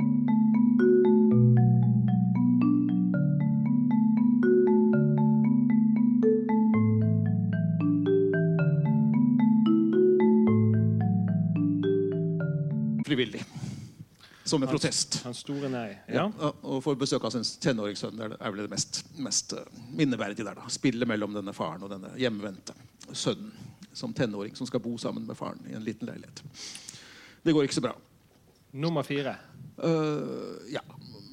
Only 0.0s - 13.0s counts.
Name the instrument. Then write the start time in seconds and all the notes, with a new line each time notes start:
marimba
Already playing: D3 A3
0.00 B3
0.28 A3
0.55 B3
0.79 F#4
1.05 A3
1.31 B2
1.57 F#3
1.83 G#3
2.08 F#3
2.35 B3
2.62 D4
2.89 F#3
3.14 D3
3.40 A3
3.66 B3
3.91 A3
4.17 B3
4.43 F#4
4.67 A3
4.93 D3
5.18 A3
5.45 B3
5.70 A3
5.97 B3
6.23 A4
6.49 A3
6.74 A2
7.02 E3
7.26 F#3
7.53 E3
7.81 D4
8.06 G4
8.33 E3
8.59 D3
8.86 A3
9.14 B3
9.40 A3
9.66 E4
9.93 F#4
10.20 A3
10.47 A2
10.74 E3
11.01 F#3
11.28 E3
11.56 D4
11.83 G4
12.12 E3
12.40 D3
12.71 A3
12.99 B3